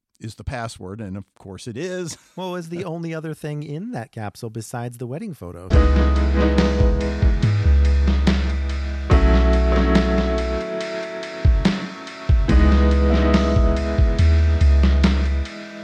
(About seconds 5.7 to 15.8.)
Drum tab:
RD |x-x---x-x-x-xxx-|x-x-x-xxxxx-x-x-|x-x---x-x-x-xxx-|
HH |----o-----------|----------------|----o-----------|
SD |-o-oo------oo---|-o-ooo------o---|-o-oo------oo---|
BD |o----o-o--------|o----------o---o|o----o-o--------|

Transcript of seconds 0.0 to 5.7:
is the password, and of course it is. well, it was the only other thing in that capsule besides the wedding photo.